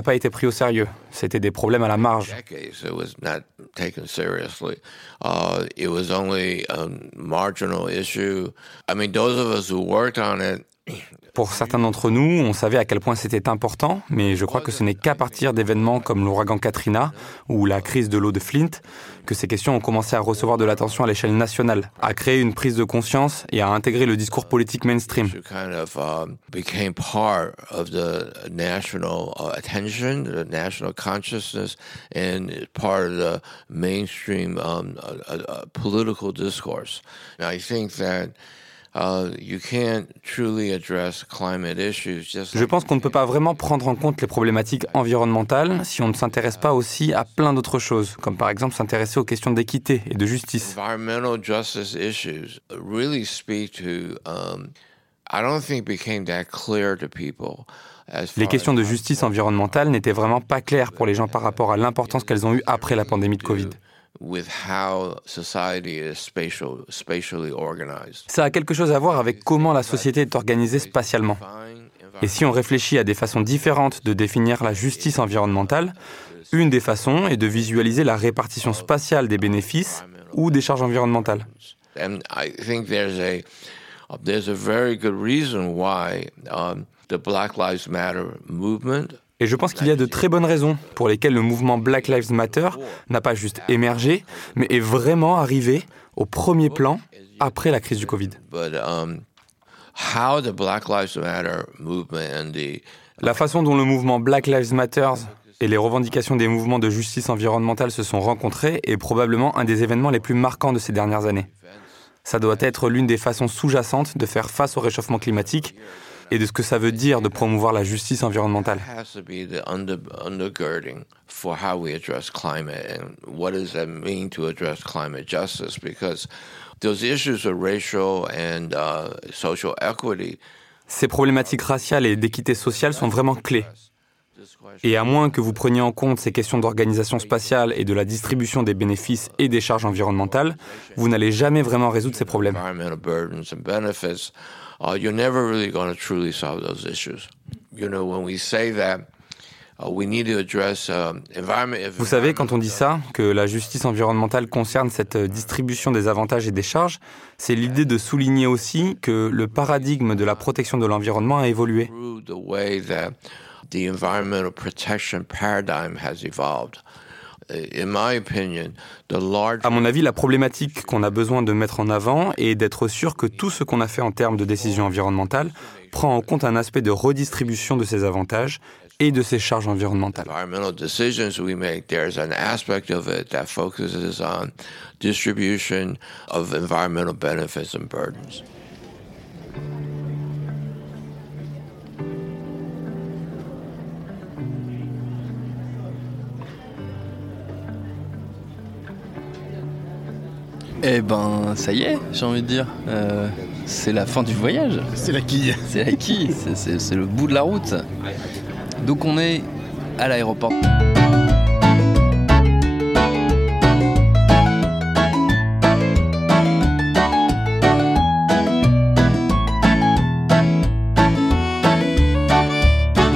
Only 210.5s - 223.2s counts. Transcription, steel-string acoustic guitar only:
210.50 210.62 D4 soft
210.50 210.61 F#4 medium
210.63 211.26 A2 loud
210.95 211.12 D3 medium
210.95 211.13 A3 medium
210.95 211.13 D4 medium
210.95 211.12 F#4 medium
211.13 211.29 D4 medium
211.13 211.28 F#4 medium
211.29 211.93 A2 medium
211.62 211.79 E3 loud
211.62 211.80 A3 medium
211.62 211.80 C#4 medium
211.62 211.79 E4 medium
211.80 211.96 C#4 soft
211.80 211.95 E4 medium
211.96 212.28 B2 medium
212.29 212.61 C#3 medium
212.62 212.94 D3 medium
212.95 213.27 D3 medium
212.95 213.28 A3 medium
212.95 213.28 D4 loud
212.95 213.28 F#4 loud
213.29 213.93 A2 loud
213.62 213.79 D3 medium
213.62 213.79 A3 medium
213.62 213.80 D4 loud
213.62 213.79 F#4 medium
213.81 213.97 D4 medium
213.81 213.95 F#4 medium
213.96 214.59 A2 medium
214.28 214.61 E3 medium
214.28 214.61 A3 loud
214.28 214.61 C#4 medium
214.28 214.62 E4 medium
214.62 215.26 E2 medium
214.95 215.12 E3 medium
214.95 215.13 A3 medium
214.95 215.13 C#4 medium
214.95 215.12 E4 medium
215.13 215.30 C#4 soft
215.13 215.29 E4 medium
215.30 215.93 A2 medium
215.62 215.94 E3 medium
215.62 215.95 A3 medium
215.62 215.95 C#4 medium
215.62 215.95 E4 loud
215.96 216.60 E2 medium
216.29 216.61 E3 medium
216.29 216.62 A3 medium
216.29 216.62 C#4 loud
216.29 216.62 E4 loud
216.63 216.93 D3 medium
216.95 217.27 D3 medium
216.95 217.28 A3 medium
216.95 217.28 D4 loud
216.95 217.28 F#4 loud
217.29 217.93 A2 loud
217.62 217.94 D3 medium
217.62 217.95 A3 medium
217.62 217.95 D4 medium
217.62 217.95 F#4 medium
217.96 218.60 E2 medium
218.29 218.46 E3 medium
218.29 218.47 G#3 loud
218.29 218.47 B3 medium
218.29 218.46 E4 medium
218.47 218.63 B3 soft
218.47 218.62 E4 medium
218.64 219.27 B2 medium
218.96 219.13 E3 medium
218.96 219.14 G#3 medium
218.96 219.14 B3 medium
218.96 219.13 E4 loud
219.14 219.30 B3 soft
219.14 219.29 E4 medium
219.29 219.93 A2 medium
219.62 219.95 E3 medium
219.62 219.95 A3 medium
219.62 219.95 C#4 loud
219.62 219.96 E4 medium
219.97 220.60 E2 medium
220.29 220.62 E3 medium
220.29 220.62 A3 medium
220.29 220.63 C#4 loud
220.29 220.63 E4 loud
220.63 221.27 A2 medium
220.97 221.14 E3 medium
220.97 221.14 A3 medium
220.97 221.15 C#4 medium
220.97 221.14 E4 medium
221.15 221.31 C#4 soft
221.15 221.30 E4 medium
221.31 221.94 E2 medium
221.63 221.80 E3 medium
221.63 221.81 A3 medium
221.63 221.81 C#4 loud
221.63 221.80 E4 loud
221.81 221.98 C#4 soft
221.81 221.96 E4 medium
221.97 222.27 D3 medium
222.28 222.61 D3 medium
222.28 222.62 A3 medium
222.28 222.62 D4 medium
222.28 222.62 F#4 loud
222.62 223.16 A2 medium
222.95 223.13 D3 medium
222.95 223.14 A3 medium
222.95 223.14 D4 medium
222.95 223.12 F#4 loud

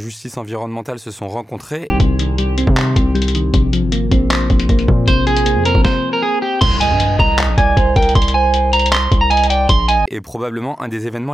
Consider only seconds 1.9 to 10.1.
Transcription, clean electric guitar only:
5.08 5.24 C5 medium
5.27 5.63 G#4 medium
5.66 5.82 A#4 medium
5.85 6.12 C5 medium
6.13 6.22 A#4 medium
6.22 6.39 G#4 medium
6.42 6.59 G4 medium
6.61 6.78 C6 loud
6.80 7.17 G#5 medium
7.20 7.36 A#5 medium
7.58 7.94 G#5 medium
7.96 8.13 G5 medium
8.15 8.32 C6 medium
8.34 8.71 G#5 medium
8.73 8.90 A#5 medium
8.92 9.19 C6 medium
9.21 9.29 A#5 medium
9.30 9.47 G#5 loud
9.50 9.67 G5 medium
9.69 9.86 C6 loud
9.88 10.06 G#5 medium

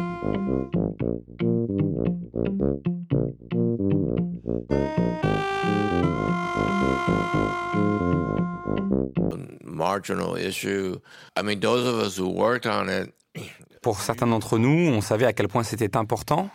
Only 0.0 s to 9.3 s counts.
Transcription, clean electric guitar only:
0.00 0.11 F3 medium
0.35 0.51 G3 medium
0.74 0.90 F3 medium
1.00 muted clean electric guitar stroke loud
1.40 1.57 F3 medium
1.80 1.96 D#3 medium
2.07 2.23 F3 medium
2.46 2.62 G3 medium
2.86 3.02 F3 medium
3.11 3.28 C#3 loud
3.52 3.68 F3 medium
3.91 4.07 D#3 medium
4.18 4.34 F3 medium
4.97 5.13 F3 medium
5.23 5.39 D#3 loud
5.63 5.79 F3 medium
6.03 6.19 D#3 medium
6.29 6.45 F3 medium
6.68 6.84 G3 medium
7.07 7.23 F3 medium
7.34 7.50 D#3 loud
7.73 7.89 F3 medium
8.13 8.29 D#3 medium
8.38 8.54 F3 medium
8.78 8.94 G3 medium
9.17 9.31 F3 medium

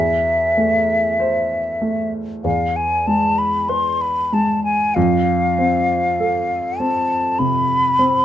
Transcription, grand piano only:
0.00 2.41 E2 medium
0.57 1.57 A3 soft
1.20 2.20 C5 soft
1.82 2.44 A3 soft
2.44 4.91 E2 soft
3.07 4.07 G#3 soft
3.69 4.70 B4 soft
4.32 4.96 G#3 soft
4.96 7.36 F2 medium
5.59 6.56 C4 soft
6.20 7.16 A4 soft
6.80 7.75 C4 soft
7.39 8.24 C3 soft
7.99 8.24 C4 soft

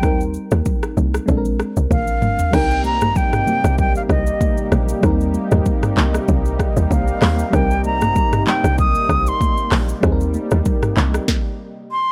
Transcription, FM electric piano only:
0.01 1.24 G3 medium
0.01 1.25 C4 medium
0.01 1.26 D#4 medium
0.05 1.27 A#4 medium
1.26 2.50 G#3 medium
1.26 2.50 C4 medium
1.26 2.51 D4 medium
1.31 1.37 A4 medium
1.37 2.55 A#4 medium
2.51 4.98 G3 medium
2.51 4.99 C4 medium
2.51 5.00 D#4 medium
2.56 5.01 A#4 medium
5.01 7.48 G3 medium
5.01 7.49 C4 medium
5.01 7.50 D#4 medium
5.06 7.51 A#4 medium
7.51 9.98 G3 medium
7.51 9.99 C4 medium
7.51 10.00 D#4 medium
7.56 10.00 A#4 medium
10.01 11.24 G3 medium
10.01 11.25 C4 medium
10.01 11.26 D#4 medium
10.06 10.12 G#4 medium
10.12 11.30 A#4 medium

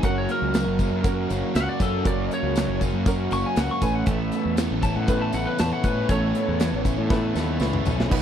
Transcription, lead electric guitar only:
0.05 0.16 F#5 medium
0.18 0.29 C#5 medium
0.32 1.28 A#4 medium
1.56 1.68 F#5 medium
1.69 1.81 D5 loud
1.82 2.06 A4 medium
2.07 2.31 D5 medium
2.34 2.81 C#5 loud
3.33 3.45 C#6 medium
3.46 3.59 G#5 medium
3.59 3.71 F#5 medium
3.71 3.83 C#6 medium
3.83 3.95 G#5 medium
3.95 4.06 F#5 medium
4.06 4.56 E5 loud
4.83 4.96 A5 loud
4.96 5.08 F#5 medium
5.08 5.21 B4 medium
5.22 5.34 A5 loud
5.34 5.46 F#5 loud
5.47 5.59 B4 loud
5.60 5.72 A5 loud
5.73 5.85 F#5 medium
5.84 6.09 B4 medium
6.09 7.07 C#5 loud

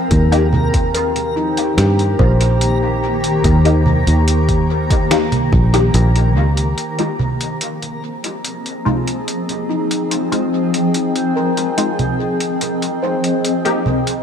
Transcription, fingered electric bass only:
0.11 1.74 D#2 medium
1.77 2.14 G2 medium
2.19 3.40 A#1 medium
3.44 4.03 D#2 medium
4.07 5.52 D#2 medium
5.53 5.89 A#1 loud
5.94 6.36 A#1 loud
6.36 6.73 C#2 loud

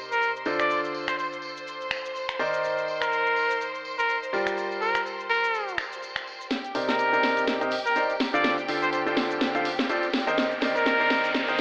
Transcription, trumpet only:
0.11 0.32 A#4 medium
0.60 0.81 D5 medium
1.08 1.15 C5 medium
1.18 1.27 C5 medium
3.02 3.69 A#4 loud
3.98 4.19 A#4 medium
4.81 5.03 A#4 medium
5.30 5.78 A#4 medium
6.89 7.56 A#4 medium
7.85 8.07 A#4 medium
8.34 8.55 D5 medium
8.82 8.89 C5 medium
8.93 9.01 C5 medium
10.76 11.43 A#4 loud

